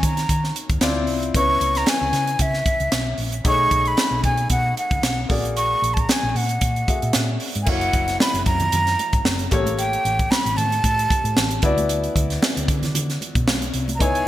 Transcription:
Already playing: A#3 D#4 F#4 C#5
0.03 D#3 A#5, kick, closed hi-hat
0.17 snare, closed hi-hat
0.29 D#3, kick, closed hi-hat
0.44 snare
0.56 closed hi-hat
0.69 D#2, kick, closed hi-hat
0.81 D2 C4 E4 F4 D5, snare, closed hi-hat
1.07 C2, open hi-hat
1.23 closed hi-hat
1.34 C#2 B3 C#4 E4 C#5 C#6, kick, closed hi-hat
1.61 C#2, closed hi-hat
1.75 A#5, snare, closed hi-hat
1.86 G#5, snare, closed hi-hat
2.01 C#2
2.13 C#3, snare, closed hi-hat
2.27 closed hi-hat
2.39 C#3 E5, kick, closed hi-hat
2.54 snare
2.66 kick, closed hi-hat
2.80 C#2, closed hi-hat
2.92 B1, snare, closed hi-hat
3.18 A#1, open hi-hat
3.32 closed hi-hat
3.44 B1 A3 D#4 G#4 C#5 C#6, kick, closed hi-hat
3.71 B1, kick, closed hi-hat
3.85 B5, closed hi-hat
3.97 snare, closed hi-hat
4.11 B1
4.24 B2 G#5, kick, closed hi-hat
4.37 closed hi-hat
4.50 B2 F#5, kick, closed hi-hat
4.77 F#5, closed hi-hat
4.91 C#2, kick, closed hi-hat
5.03 B1, snare, closed hi-hat
5.29 A#1 A#3 F#4 G#4 D5, kick, open hi-hat
5.45 closed hi-hat
5.57 C#6, closed hi-hat
5.82 A#1, closed hi-hat
5.94 A5, kick, closed hi-hat
6.00 A#5
6.09 G#5, snare, closed hi-hat
6.23 A#1
6.30 G#5
6.35 A#2 F#5, open hi-hat
6.49 closed hi-hat
6.61 A#2, kick, closed hi-hat
6.76 closed hi-hat
6.88 A#3 F#4 G#4 E5, kick, closed hi-hat
7.02 A#2, closed hi-hat
7.13 A#2, snare, closed hi-hat
7.40 open hi-hat
7.55 G#2, closed hi-hat
7.63 A#3 G#5, crash
7.67 F#1 E4 F#4 C#5 F#5, kick
7.81 closed hi-hat
7.93 F#1, kick, closed hi-hat
8.08 snare, closed hi-hat
8.20 B5, snare, high conga
8.34 F#1, closed hi-hat
8.46 F#2 A#5, kick, closed hi-hat
8.60 closed hi-hat, low conga
8.72 F#2, closed hi-hat, muted conga, low conga
8.87 snare, closed hi-hat
8.99 closed hi-hat, muted conga
9.13 G#1, kick, closed hi-hat
9.25 F#1, snare, high conga
9.39 closed hi-hat
9.51 A1 A#3 G4 A4 C#5, kick, closed hi-hat
9.66 closed hi-hat, high conga
9.77 G5, closed hi-hat, muted conga
9.93 closed hi-hat
10.05 A1, closed hi-hat
10.19 kick, closed hi-hat
10.31 B5, snare, high conga
10.45 A1, closed hi-hat
10.57 A2 A5, closed hi-hat, low conga
10.72 closed hi-hat
10.84 A2, kick, closed hi-hat, muted conga
10.99 closed hi-hat
11.10 kick, closed hi-hat, muted conga
11.24 A2, closed hi-hat
11.36 A1, snare, high conga
11.51 closed hi-hat
11.62 D2 B3 E4 F#4 D5, kick, closed hi-hat
11.77 closed hi-hat, high conga
11.89 closed hi-hat
12.04 closed hi-hat
12.16 D2, kick, closed hi-hat
12.30 snare, closed hi-hat
12.42 snare, high conga
12.57 D2, closed hi-hat
12.68 D3, kick, closed hi-hat
12.83 snare, closed hi-hat, low conga
12.94 D3, closed hi-hat, muted conga, low conga
13.10 snare, closed hi-hat
13.21 closed hi-hat, muted conga
13.35 B2, kick, closed hi-hat
13.47 B1, snare, high conga
13.62 closed hi-hat
13.74 C2, closed hi-hat
13.88 closed hi-hat, high conga
13.95 B3 A#5
14.00 C#2 D#4 E4 C#5 G#5, kick, closed hi-hat
14.15 closed hi-hat

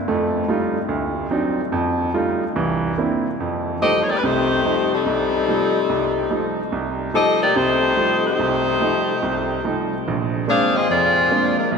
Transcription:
0.08 F2 A3
0.48 G3 A3 D#4 F4
0.89 D2
1.31 F#3 C4 D4 D#4
1.72 F2
2.14 G3 A3 D#4 F4
2.56 C2 E3
2.98 A#3 C4 D4 E4
3.40 F2
3.81 F3 G3 A3 C4 D#4 G4 A4 D#5
4.02 C#5
4.10 A#3 D#4 G4 D5
4.18 B4
4.23 C2 C3 A3 D#4 G4 C5
4.65 F3 G3 A3 D#4
4.94 G3 C4 D#4 A4
5.06 C2
5.48 F3 G3 A3 D#4
5.89 C2
6.30 F3 G3 A3 D#4
6.72 C2
7.14 F3 G3 A3 C4 D#4 G4 A4 D#5
7.42 A#3 D#4 G4 D5
7.56 C2 C3 A3 D#4 G4 C5
7.97 F3 G3 A3 D#4
8.26 A3 D#4 G4 C5
8.39 C2 C3
8.80 F3 G3 A3 D#4
9.22 C2 C3
9.64 F3 G3 A3 D#4
10.08 A#1
10.48 G#3 A#3 C4 D4 G#4 C5 F5
10.76 C4 F4 G#4 D#5
10.90 F1 C4 F4 G#4 D5
11.31 G#3 A#3 C4 D4
11.59 G#3 D4 F4 A#4
11.72 B1

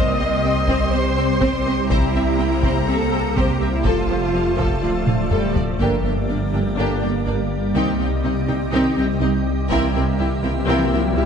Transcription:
Already playing: C2 G3 C4 G4 C5 D#5 C6
0.20 C4 D#5
0.44 C4 G5
0.68 C4 C5, taiko
0.93 C4 C5 D#5
1.17 C4 G5
1.41 C4 C5, taiko
1.66 C4 D#5
1.90 A#3 C4 E4 C5 A#5, taiko
2.14 C4 E5
2.39 C4 G5
2.63 C4 C5, taiko
2.88 C4 A4 E5
3.12 C4 G5
3.36 C4 G4 C5, taiko
3.61 C4 E5
3.74 E4
3.85 F1 F3 A3 F4 A4 A5, taiko
4.09 F3 C5
4.34 F3 F5
4.57 F3 A4, taiko
4.82 D1 D3 F4 D5
5.07 D3 F5, taiko mid
5.30 G3 A4, taiko low-mid
5.55 F3 D5, taiko low
5.79 G1 G2 D3 G3 A#3 D4 G4 D5 G5, taiko
6.04 G1 G2 A#3 D4 G4 G5
6.28 G1 G2 A#3 D4 D5
6.53 G1 G2 A#3 D4 G4 G5
6.77 G1 G2 D3 A#3 D4 G4 G5
7.02 G1 G2 A#3 D4 G4 G5
7.26 G1 G2 A#3 D4 D5
7.74 C2 C3 D#3 C4 D#4 G4 D#5 G5
7.99 C2 C3 C4 D#4 G4 G5
8.24 C2 C3 C4 D#4 D#5
8.48 C2 C3 C4 D#4 G4 G5
8.72 C2 C3 D#3 C4 D#4 G4 G5
8.97 C2 C3 C4 D#4 G4 G5
9.21 C2 C3 C4 D#4 D#5
9.69 C2 C3 E3 A#3 C4 E4 A#4 E5 G5, taiko, riser
9.94 C2 C3 C4 E4 A#4 G5
10.19 C2 C3 C4 E4 G4 E5
10.43 C2 C3 C4 E4 A#4 G5
10.67 C2 C3 E3 A#3 C4 E4 A#4 G5
10.92 C2 C3 C4 E4 A#4 G5
11.16 C2 C3 C4 E4 G4 E5

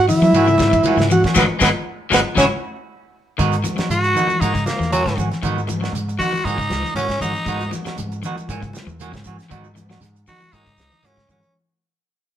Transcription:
0.08 D#3 E4 E5, open hi-hat, low conga, shekere
0.22 E3 F#3, muted clean electric guitar stroke, high conga, shekere
0.33 G#2 E3 A#3 C#4 F#4, ride bell, shekere
0.47 C#3, muted clean electric guitar stroke, high conga, shekere
0.58 G#2, muted clean electric guitar stroke, kick, snare, ride bell, high conga, shekere
0.71 E3, kick, ride bell, shekere
0.83 E3 A#3 C#4, muted fingered electric bass stroke, ride bell, high conga, shekere
0.87 F#4
0.97 G#2 C#3, muted clean electric guitar stroke, snare, shekere
1.10 E3 F#4 F#5, muted clean electric guitar stroke, ride bell, low conga, shekere
1.24 A#3 C#4 F#4, kick, snare, shekere
1.35 G#1 D#3 F#3 G#3 B3 D#4 B4, kick, snare, high conga, shekere
1.59 G#1 D#3 F#3 G#3 B3 D#4, kick, snare, high conga, shekere
1.64 B4
2.10 G#1 D#3 F#3 G#3 B3 D#4, kick, snare, high conga, shekere
2.15 B4
2.36 G#1 C#3 E3 F#3 C#4 E4 F#4, kick, snare, high conga, shekere
2.40 C#5
3.38 G#2 D#3 B3 D#4 F#4, kick, closed hi-hat, shekere
3.52 closed hi-hat, shekere
3.64 E3, muted clean electric guitar stroke, closed hi-hat, high conga, low conga, shekere
3.77 F#3 B3 D#4 F#4, muted fingered electric bass stroke, snare, closed hi-hat, shekere
3.90 G#2 F#4, muted clean electric guitar stroke, closed hi-hat, shekere
4.03 muted clean electric guitar stroke, closed hi-hat, shekere
4.15 D#3 B3 D#4 F#4, closed hi-hat, low conga, shekere
4.27 E3, muted clean electric guitar stroke, closed hi-hat, high conga, shekere
4.41 G#2 E3 A#3 D#4 F#4, muted clean electric guitar stroke, kick, closed hi-hat, shekere
4.54 C#3, muted clean electric guitar stroke, kick, snare, closed hi-hat, shekere
4.66 A#3, muted clean electric guitar stroke, snare, closed hi-hat, high conga, shekere
4.79 E2 E3, snare, shekere
4.91 E3 F#3 A#3 C#4 F#4, closed hi-hat, high conga, shekere
5.06 G#2 C#3, muted clean electric guitar stroke, kick, snare, closed hi-hat, shekere
5.16 D#3 A#3 C#4 F#4, kick, closed hi-hat, low conga, shekere
5.31 muted clean electric guitar stroke, snare, closed hi-hat, shekere
5.42 G#2 D#3 B3 D#4 F#4, kick, closed hi-hat, shekere
5.56 high conga, shekere
5.68 E3, muted clean electric guitar stroke, closed hi-hat, high conga, low conga, shekere
5.81 F#3 B3 D#4 F#4, snare, shekere
5.93 G#2, muted clean electric guitar stroke, closed hi-hat, shekere
6.09 muted clean electric guitar stroke, closed hi-hat, shekere
6.19 D#3 B3 D#4 F#4, kick, open hi-hat, low conga, shekere
6.32 E3, muted clean electric guitar stroke, high conga, shekere
6.45 G#2 E3 A#3 C#4 D#4 F#4, kick, closed hi-hat, shekere
6.57 C#3, kick, closed hi-hat
6.62 shekere
6.70 C#2, muted clean electric guitar stroke, snare, closed hi-hat, high conga, shekere
6.82 E3, snare
6.87 shekere
6.94 G#2 E3 A#3 C#4 F#4, closed hi-hat, high conga, shekere
7.09 muted clean electric guitar stroke, kick, snare, closed hi-hat, shekere
7.20 G#2 D#3 E3 A#3 C#4 D#4 F#4, kick, closed hi-hat, low conga, shekere
7.35 muted clean electric guitar stroke, shekere
7.46 G#2 D#3 B3 D#4 F#4, muted clean electric guitar stroke, kick, closed hi-hat, shekere
7.59 closed hi-hat, high conga, shekere
7.71 E3, muted clean electric guitar stroke, snare, closed hi-hat, high conga, low conga, shekere
7.85 F#3 B3 D#4 F#4, muted fingered electric bass stroke, snare, closed hi-hat, shekere
7.96 G#2, muted clean electric guitar stroke, closed hi-hat, high conga, low conga, shekere
8.12 muted clean electric guitar stroke, closed hi-hat, shekere
8.22 D#3 D#4, closed hi-hat, low conga, shekere
8.26 B3 F#4
8.35 muted clean electric guitar stroke, closed hi-hat, high conga
8.39 shekere
8.49 G#2 E3 A#3 C#4, muted clean electric guitar stroke, kick, closed hi-hat, shekere
8.61 C#3, muted clean electric guitar stroke, kick, closed hi-hat, high conga, shekere
8.73 muted clean electric guitar stroke, snare, closed hi-hat, high conga, shekere
8.87 E2 E3, shekere
9.00 E3 A#3 C#4 F#4, closed hi-hat, high conga, shekere
9.12 G#2 C#3, muted clean electric guitar stroke, kick, snare, closed hi-hat, shekere
9.24 E3 A#3 C#4 F#4, kick, closed hi-hat, low conga, shekere
9.39 snare, closed hi-hat, shekere
9.50 G#2 D#3 B3 D#4 F#4, kick, closed hi-hat, shekere
9.64 high conga, shekere
9.75 E3, muted clean electric guitar stroke, closed hi-hat, high conga, low conga, shekere
9.90 F#3 B3 D#4 F#4, snare, shekere
10.01 G#2, snare, closed hi-hat, shekere
10.16 muted clean electric guitar stroke, closed hi-hat, shekere
10.27 D#3 B3 D#4 F#4, kick, open hi-hat, low conga, shekere
10.40 E3, muted clean electric guitar stroke, high conga, shekere
10.52 G#2 E3 A#3 C#4 D#4 F#4, kick, closed hi-hat, shekere
10.66 C#3, muted clean electric guitar stroke, kick, snare, closed hi-hat, shekere
10.77 C#2, muted clean electric guitar stroke, snare, closed hi-hat, high conga, shekere
10.91 E3, snare, shekere
11.02 G#2 E3 A#3 C#4 F#4, snare, closed hi-hat, high conga, shekere
11.17 C#3, muted clean electric guitar stroke, kick, snare, closed hi-hat, shekere
11.28 G#2 D#3 E3 A#3 C#4 F#4, kick, closed hi-hat, low conga, shekere
11.42 muted clean electric guitar stroke, high conga, shekere

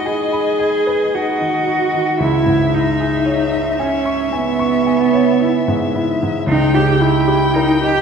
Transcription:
Already playing: G#2 D#3 D#4 G#4 B4 D#5 G#5 B5
0.05 G#4 G#5
0.32 B5
0.59 G#5
0.87 B4
1.14 D#4 F#4
1.41 D#3
1.67 D#4
1.94 D#3
2.19 C#2 E4 E5
2.46 G#2
2.72 D#4 E4
3.00 G#4
3.26 C#5
3.52 E5
3.79 C#4 G#5
4.05 C#6
4.32 B3 G#5
4.59 C#6
4.86 G#5
5.13 C#5
5.41 E4
5.68 G#2
5.95 E4
6.23 G#2
6.47 C#2 D#4 G5
6.74 C#3 G4
7.01 D#4 E4
7.28 G4
7.54 D#4 A#4
7.83 G4 D#5

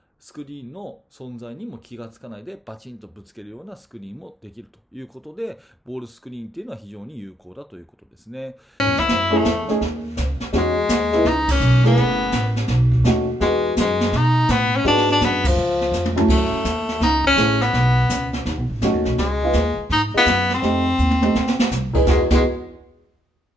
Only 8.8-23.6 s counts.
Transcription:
Already playing: C#4
8.86 E2
8.97 C#2 E4, snare
9.08 F#2, brush sweep, kick, snare
9.30 A3 C#4 E4 G#4
9.38 A3
9.45 E2, kick, snare, hi-hat pedal
9.68 A3 C#4 D#4 G#4, muted upright bass stroke, snare
9.81 D#2, brush sweep, kick, snare
10.17 C#2, kick, snare, hi-hat pedal
10.40 muted upright bass stroke, snare
10.53 E2 G#3 C#4 D#4 F#4, brush sweep, kick, snare
10.58 G#3
10.89 D#2, kick, snare, hi-hat pedal
11.12 G#3 B3 D#4 E4, snare
11.25 C#2 D#4, brush sweep, kick, snare
11.48 C#4, kick, ride
11.60 B1, hi-hat pedal
11.83 A3 B3 E4 G#4, snare
11.96 F#1, brush sweep, kick, snare
12.32 A1, kick, snare, hi-hat pedal
12.56 snare
12.68 B1, brush sweep, kick, snare
12.92 kick
13.04 D#2 A3 C#4 D#4 F#4, kick, snare, hi-hat pedal
13.40 E2 G#3 B3 D#4 F#4, brush sweep, kick, snare
13.77 F#2 G#3, kick, snare, hi-hat pedal
14.01 snare
14.13 B2, brush sweep, kick, snare
14.17 D#4
14.48 A2 B3, kick, snare, hi-hat pedal
14.76 C#4
14.84 G#2 G#3 B3 D4 F#4, brush sweep, kick, snare
14.97 snare
15.09 D4, snare
15.20 F#2, kick, snare, hi-hat pedal
15.25 B3
15.44 F3, kick, ride
15.56 C#2, brush sweep
15.81 snare
15.92 F2, snare, hi-hat pedal
16.05 high tom
16.16 F#2 A3 C#4 E4 A4, high tom
16.28 F#2 A3, brush sweep, kick, snare, crash
16.52 muted upright bass stroke
16.64 D#2, kick, snare, hi-hat pedal
16.89 snare
17.00 C#2 D#4, brush sweep, kick, snare
17.24 C#4, kick
17.36 A1 A3 C#4 E4 G#4, kick, snare, hi-hat pedal
17.61 B3, snare
17.73 B1, brush sweep, kick, snare
18.09 C#2, kick, snare, hi-hat pedal
18.33 snare
18.45 D#2, brush sweep, kick, snare
18.57 B1
18.69 A1
18.82 F#2 A3 C#4 D#4 F#4, kick, snare, hi-hat pedal
18.93 D#2
19.05 B1, snare
19.18 C#2 G#3, brush sweep, kick, snare
19.43 G#3 B3 D#4 F4
19.53 D#2, kick, snare, hi-hat pedal
19.77 muted upright bass stroke
19.90 G#2 D#4, brush sweep, kick, snare
20.14 G#3 B3 D#4 F4, muted upright bass stroke
20.26 F#2, kick, snare, hi-hat pedal
20.50 snare
20.54 C4
20.62 F2 A3 C4 D#4 G4, brush sweep, kick, snare
20.99 D#2, hi-hat pedal
21.11 high tom
21.21 A3 C4 D#4 G4, high tom
21.35 D2, snare
21.47 snare
21.59 muted upright bass stroke, snare
21.71 C2, snare, hi-hat pedal
21.94 E2 G#3 B3 D#4 G#4, kick, crash
22.07 E2 G#3 B3 D#4 F#4, kick, snare
22.30 E2 G#3 B3 D#4 F#4, kick, snare, crash
22.35 G#3

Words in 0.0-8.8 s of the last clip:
スクリーンの存在にも気がつかないでバチンとぶつけるようなスクリーンもできるということでボールスクリーンっていうのは非常に有効だということですね。